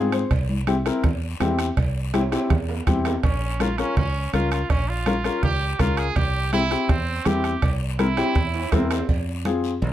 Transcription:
Already playing: G#2 C4 F4 G#4 F5
0.12 C5, bombo rim, short guiro
0.31 C2, bombo low, bombo rim, cowbell, long guiro
0.49 high conga
0.67 C4 E4 G4, bombo rim, high conga, short guiro
0.85 C4 E4 A#4, bombo rim, short guiro
1.04 E2, bombo low, bombo rim, cowbell, low conga, long guiro
1.40 E2 C4 E4 G4, bombo rim, high conga, low conga, low timbale, short guiro
1.59 bombo rim, short guiro
1.77 C2, bombo low, bombo rim, cowbell, long guiro
2.13 C4 E4 G4, bombo rim, high conga, high timbale, short guiro
2.31 C4 E4 G4, bombo rim, high timbale, short guiro
2.50 E2, bombo low, bombo rim, cowbell, low conga, low timbale, long guiro
2.69 low timbale
2.87 E2 C4 E4 G4, bombo low, bombo rim, high conga, short guiro
3.05 bombo rim, low timbale, short guiro
3.23 A#1 C#4, bombo low, bombo rim, cowbell, long guiro
3.60 C#4 F4 A#4, bombo rim, high conga, short guiro
3.78 C#4 F4 A#4, bombo rim, short guiro
3.97 C#2 C#4, bombo low, bombo rim, cowbell, low conga, long guiro
4.33 C#2 C#4 F4 A#4, bombo rim, high conga, short guiro
4.51 F4, bombo rim, short guiro
4.70 A#1 C#4, bombo low, bombo rim, cowbell, long guiro
4.89 F4
5.06 C#4 F4 A#4, bombo rim, high conga, short guiro
5.24 C#4 F4 A#4, bombo rim, short guiro
5.43 C#2 G4, bombo low, bombo rim, cowbell, low conga, long guiro
5.79 C#2 C#4 F4 A#4, bombo low, bombo rim, high conga, short guiro
5.97 G#4, bombo rim, short guiro
6.16 C2 G4, bombo low, bombo rim, cowbell, low conga, long guiro
6.53 C4 E4 G4, bombo rim, high conga, short guiro
6.71 C4 E4 G4, bombo rim, short guiro
6.89 E2 C4, bombo low, bombo rim, cowbell, low conga, long guiro
7.25 E2 C4 E4 G4, bombo rim, high conga, low conga, low timbale, short guiro
7.44 bombo rim, short guiro
7.62 C2, bombo low, bombo rim, cowbell, long guiro
7.99 C4 E4 A#4, bombo rim, high conga, short guiro
8.17 C4 E4 G4, bombo rim, high timbale, short guiro
8.35 E2, bombo low, bombo rim, cowbell, low conga, long guiro
8.54 high timbale
8.72 E2 C4 E4 A#4, bombo low, bombo rim, high conga, low conga, low timbale, short guiro
8.91 C4, bombo rim, low timbale, short guiro
9.09 F2, bombo low, cowbell, long guiro
9.45 C4 F4 G#4, bombo rim, high conga, short guiro
9.64 short guiro
9.82 C2, cowbell, low conga, long guiro

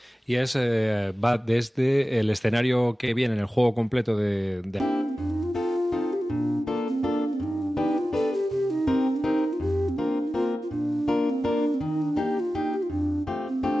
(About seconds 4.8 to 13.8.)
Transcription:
4.80 A#3 C4 D4 E4 G4
5.09 C4
5.18 F2 D4
5.30 D#4
5.43 F4
5.54 C4 D#4 F4 A4
5.92 C4 D#4 F4 A4
6.13 G4
6.22 F4
6.30 A#2 D4
6.67 A#3 D4 F4 A4
6.88 C4
7.03 A#3 D4 F4 A4
7.33 C4
7.40 G2 D#4
7.62 D4
7.77 B3 D4 D#4 G4 B4
7.98 F4
8.13 B3 D4 G4 A4 B4
8.34 G4
8.50 C3 G4
8.70 D#4
8.87 C4 D#4 G4 A#4
9.16 D4
9.24 C4 D#4 G4 A#4
9.53 F4
9.60 F2 G4
9.89 C4
9.97 A#3 C4 D4 F4 A#4
10.27 D#4
10.34 A#3 C4 F4 A#4
10.62 F4
10.71 A#2 D4
11.08 A#3 D4 F4 A#4
11.29 C4
11.44 A#3 D4 F4 A#4
11.74 C4
11.81 D#3 D#4
12.02 D4
12.16 A#3 D4 D#4 G4
12.40 F4
12.55 A#3 D4 D#4 G4
12.74 G4
12.83 F4
12.90 F2 D4
13.27 A3 C4 F4 G4
13.48 C4
13.63 A3 C4 D4 F4 G4

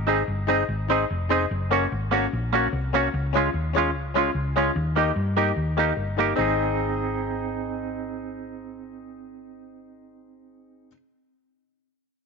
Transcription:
Already playing: G#1
0.07 C4 D#4 G#4 C5 D#5
0.28 G1
0.47 C4 D#4 G#4 C5 D#5
0.68 G#1
0.88 C4 D#4 G#4 C5 D#5
1.10 F1
1.29 C4 D#4 G#4 C5 D#5
1.51 F#1
1.70 A#3 C#4 F#4 A#4 C#5
1.92 G#1
2.11 A#3 C#4 F#4 A#4 C#5
2.33 A#1
2.53 A#3 C#4 F#4 A#4 C#5
2.72 C2 A#4 C#5
2.93 A#3 C#4 F#4 A#4 C#5
3.14 C#2
3.33 G#3 C#4 F4 G#4 C#5
3.38 F4
3.54 D#2
3.73 G#3 C#4 F4 G#4 C#5
3.77 C#4 F4
3.95 C#2
4.14 G#3 C#4 F4 G#4 C#5
4.35 C#2
4.56 G#3 C#4 F4 G#4 C#5
4.76 D#2
4.95 A#3 D#4 G4 A#4 D#5
5.16 G2
5.36 A#3 D#4 G4 A#4 D#5
5.56 D#2
5.77 A#3 D#4 G4 A#4 D#5
5.96 G1 A#4 D#5
6.17 A#3 D#4 G4 A#4 D#5
6.35 G#1 C4 D#4 G#4 C5 D#5
6.41 G#4

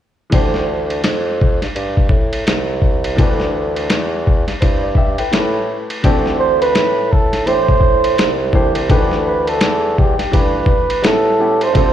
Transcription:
0.30 D2 E3 A3 D4 G4, kick, ride
0.35 C5
0.54 snare
0.90 ride
1.04 F2, snare, hi-hat pedal, ride
1.41 kick
1.61 G2, snare, ride
1.75 G2, ride
1.97 kick
2.09 A2, kick
2.33 ride
2.47 C2, snare, hi-hat pedal, ride
2.82 kick
3.04 ride
3.16 D2 E3 A3 D4 G4, kick, ride
3.20 B4
3.40 snare
3.76 ride
3.90 E2, snare, hi-hat pedal, ride
4.27 kick
4.47 G2, snare, ride
4.61 G2 E4 C5, kick, ride
4.83 D5
4.95 G4 E5, kick
5.18 A2 B4 G5, ride
5.31 A2 A3 C#4 E4 G4 A#4, snare, hi-hat pedal, ride
5.40 B4
5.90 ride
6.03 D2 E3 A3 C4 D4 G4, kick, ride
6.26 snare
6.39 C5
6.62 B4, ride
6.75 A2, snare, hi-hat pedal, ride
7.12 A4, kick
7.33 snare, ride
7.46 A2 E3 A3 D4 G4 C5, ride
7.68 kick
7.81 kick
8.04 ride
8.18 C2, snare, hi-hat pedal, ride
8.53 E3 A3 D4 G4 C5, kick
8.75 ride
8.89 D2 D#3 A3 D4 G4 B4, kick, ride
8.95 E3
9.11 snare
9.27 B4
9.47 A4, ride
9.61 E2, snare, hi-hat pedal, ride
9.98 G4, kick
10.18 G2, snare, ride
10.31 G2 E3 A3 D4 G4 B4, kick, ride
10.35 B4
10.66 kick
10.90 ride
11.02 A2 G3 B3 C#4 E4 A4, snare, hi-hat pedal, ride
11.07 A4
11.38 G3 B3 C#4 E4 G4
11.61 C5, ride
11.73 D2 D3 G3 C4 F4 A4, kick, ride

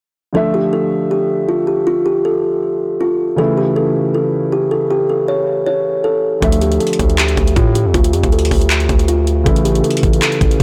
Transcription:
0.33 D3 F3 A3 A4
0.37 E5
0.54 G4
0.73 A4
1.11 G4
1.49 F4
1.67 G4
1.87 F4
2.06 G4
2.25 A4
3.01 F4
3.36 C#3 E3 A3 A4
3.40 E4
3.57 G4
3.76 A4
4.15 A4
4.52 G4
4.71 A4
4.90 G4
5.09 A4
5.28 C#5
5.66 C#5
6.04 A4
6.40 D2 D3 F3 A3 A4 E5, kick, closed hi-hat
6.52 closed hi-hat
6.61 G4, closed hi-hat
6.72 closed hi-hat
6.80 A4, closed hi-hat
6.87 closed hi-hat
6.93 closed hi-hat
6.99 D2, kick, closed hi-hat
7.10 closed hi-hat
7.18 G4, clap, closed hi-hat
7.28 closed hi-hat
7.37 D2, kick, closed hi-hat
7.47 closed hi-hat
7.56 A2 F4, kick, closed hi-hat
7.75 G4, closed hi-hat
7.85 F2
7.94 D2 F4, kick, closed hi-hat
8.04 closed hi-hat
8.13 F2 G4, closed hi-hat
8.23 D2, kick, closed hi-hat
8.32 A4, closed hi-hat
8.39 closed hi-hat
8.45 closed hi-hat
8.51 D2, kick, open hi-hat
8.61 closed hi-hat
8.70 clap, closed hi-hat
8.80 closed hi-hat
8.89 D2, kick, closed hi-hat
8.99 closed hi-hat
9.08 F4, closed hi-hat
9.27 closed hi-hat
9.44 A1 C#3 E3 A3 E4 A4, kick, closed hi-hat
9.56 closed hi-hat
9.65 G4, closed hi-hat
9.75 closed hi-hat
9.84 A4, closed hi-hat
9.91 closed hi-hat
9.97 closed hi-hat
10.03 A1, kick, closed hi-hat
10.13 closed hi-hat
10.22 A4, clap, closed hi-hat
10.32 closed hi-hat
10.41 A1, kick, closed hi-hat
10.51 closed hi-hat

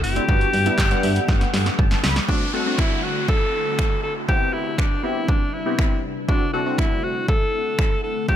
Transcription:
Already playing: D3 A3 C4 E4 F#4
0.04 F#1 G4, open hi-hat
0.16 A3 C4 D4 E4, closed hi-hat
0.28 G1 G3 B3 D4 F#4 A4 B4 F#5, kick
0.41 closed hi-hat
0.53 G2, open hi-hat
0.66 G3 B3 D4 E4, closed hi-hat
0.78 G1, kick, snare, clap
0.91 G3 B3 D4 F#5, closed hi-hat
1.03 G2 E5, open hi-hat
1.16 closed hi-hat
1.28 G1 F#5, kick, snare
1.41 snare, closed hi-hat
1.54 G2, snare, open hi-hat
1.66 snare, closed hi-hat
1.79 G1 A5, kick
1.91 snare, closed hi-hat
2.04 C#2 B5, snare, open hi-hat
2.16 snare, closed hi-hat
2.28 D3 A3 C4 D4 E4 F#4, kick, downlifter
2.53 A3 C4 D4 F#4 A4
2.66 A3 C4 D4 F#4
2.78 E4, finger snap, kick
3.04 F#4
3.28 A4, kick
3.79 finger snap, kick
4.03 A4
4.28 C3 G3 B3 C4 D4 E4 G4 B4, kick
4.54 E4
4.78 D4, finger snap, kick
5.03 B3 C4 E4 G4
5.28 D4, kick
5.54 E4
5.66 B3 C4 E4 G4
5.79 finger snap, kick
6.28 D3 A3 C4 D4 F#4 F#5, kick
6.53 A3 C4 D4 F#4 A4
6.66 A3 C4 D4 F#4
6.78 E4, finger snap, kick
7.04 F#4
7.28 A4, kick
7.79 finger snap, kick
8.04 A4
8.28 G3 B3 D4 F#4 G4, kick

